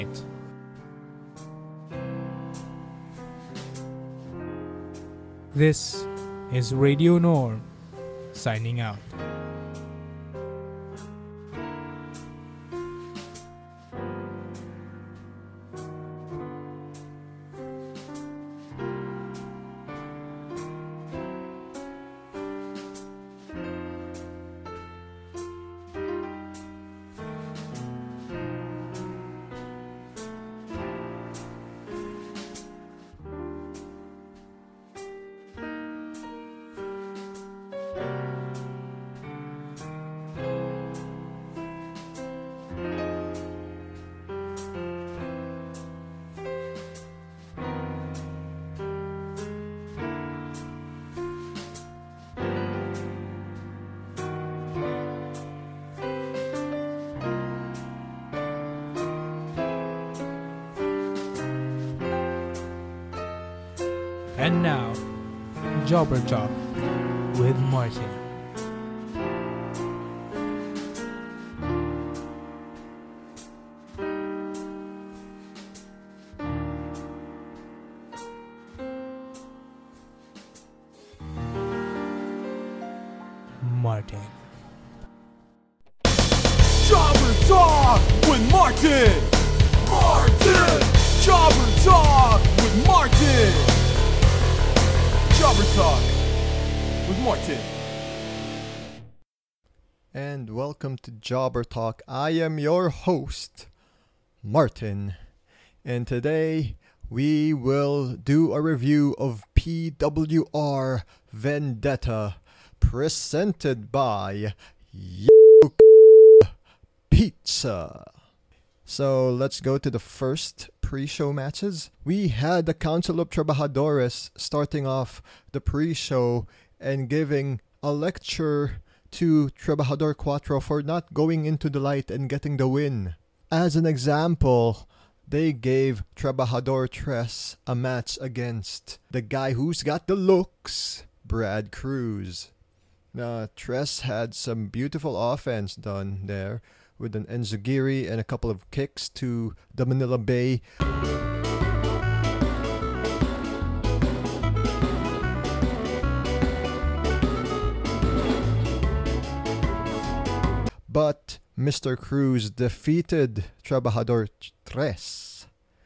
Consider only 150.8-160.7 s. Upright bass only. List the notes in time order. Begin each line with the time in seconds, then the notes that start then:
150.82 C#2
151.21 A1
151.61 G#1
152.01 A1
152.23 G#1
152.41 A1
152.81 B1
153.21 D#1
153.62 E1
153.84 G#1
154.02 B1
154.42 G#1
154.64 A1
154.82 B1
155.22 B1
155.45 C#2
155.62 D2
156.02 B1
156.25 C#2
156.42 D2
156.82 D2
157.04 C#2
157.22 B1
157.63 A1
157.85 F#1
158.02 G#1
158.42 A1
158.65 B1
158.83 C#2
159.05 B1
159.45 A1
159.63 D#1
160.03 E1
160.26 F#1
160.44 G#1